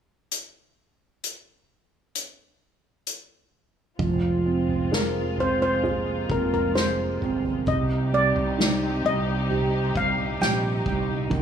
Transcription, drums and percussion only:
0.31 closed hi-hat medium
1.24 closed hi-hat soft
2.15 closed hi-hat soft
3.07 closed hi-hat soft
3.99 kick medium
3.99 floor tom loud
4.69 floor tom medium
4.93 snare medium
5.38 floor tom medium
5.84 floor tom medium
6.30 kick medium
6.52 floor tom medium
6.76 snare medium
7.22 floor tom medium
7.44 floor tom medium
7.67 kick loud
7.67 floor tom loud
8.36 floor tom medium
8.60 snare loud
9.05 floor tom medium
9.50 floor tom medium
9.96 kick medium
10.18 floor tom medium
10.42 snare medium
10.86 kick medium
10.86 floor tom medium
11.09 floor tom medium
11.31 kick loud
11.31 floor tom loud

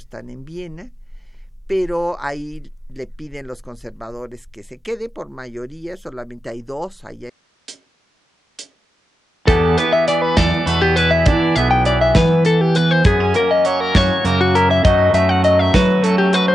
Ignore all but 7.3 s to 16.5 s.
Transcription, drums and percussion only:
7.68 closed hi-hat medium
8.59 closed hi-hat medium
9.48 kick loud
9.48 closed hi-hat medium
9.77 closed hi-hat medium
10.07 closed hi-hat medium
10.37 kick medium
10.37 snare loud
10.37 closed hi-hat medium
10.67 closed hi-hat medium
10.97 closed hi-hat medium
11.26 kick loud
11.26 closed hi-hat medium
11.56 closed hi-hat medium
11.85 closed hi-hat medium
12.15 kick medium
12.15 snare loud
12.15 closed hi-hat medium
12.45 closed hi-hat medium
12.75 closed hi-hat medium
13.05 kick medium
13.05 closed hi-hat medium
13.34 closed hi-hat soft
13.65 closed hi-hat medium
13.95 kick medium
13.95 snare loud
13.95 closed hi-hat medium
14.25 closed hi-hat medium
14.55 closed hi-hat medium
14.84 kick medium
14.84 closed hi-hat medium
15.14 closed hi-hat medium
15.44 closed hi-hat medium
15.74 kick medium
15.74 snare loud
15.74 closed hi-hat medium
16.04 closed hi-hat medium
16.33 closed hi-hat medium

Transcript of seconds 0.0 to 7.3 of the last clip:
están en Viena, pero ahí le piden los conservadores que se quede por mayoría, solamente hay dos allá